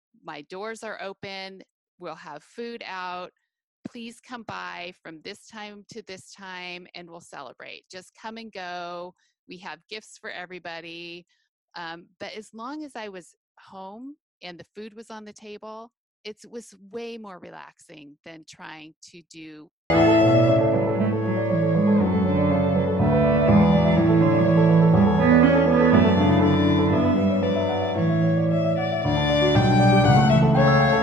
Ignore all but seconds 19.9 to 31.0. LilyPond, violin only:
\new Staff \with { instrumentName = "Violin" } { \time 2/4 \key a \major \tempo 4 = 119 e''4 r4 | cis''2 | a'2 | b'4 d''4 |
cis''2 | \key d \major cis''4 cis''4 | d''4 d''4 | e''4 d''4 |
cis''4 e''8 d''8 | d''4 g''4 | fis''8 e''8 cis''4 | }